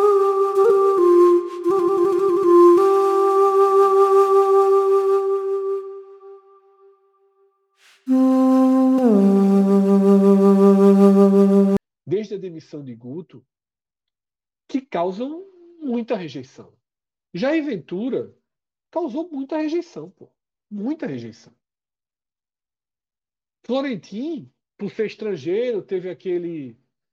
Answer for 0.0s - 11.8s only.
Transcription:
Already playing: G4
0.56 G4
0.65 A#4
0.70 G4
0.98 F4
1.64 F4
1.71 G4
1.79 F4
1.89 G4
1.98 F4
2.05 G4
2.13 F4
2.19 G4
2.29 F4
2.37 G4
2.44 F4
2.78 G4
8.08 C4
8.98 G3

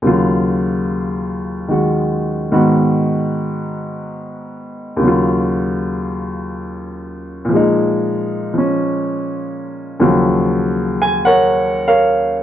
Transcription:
0.02 D#2 C#3 F#3
0.07 F4
1.68 D#3 G#3 F#4
2.52 G#2 D#3 B3 F#4
4.97 D#2 C#3
5.04 F#3 F4
7.45 A#2
7.49 F3 G#3
7.56 D#4
8.54 F3
8.58 C#4
10.00 D#2 C#3 F3 F#3
11.02 G#5
11.25 A#4 C#5 F#5
11.88 A#4 C#5 F5

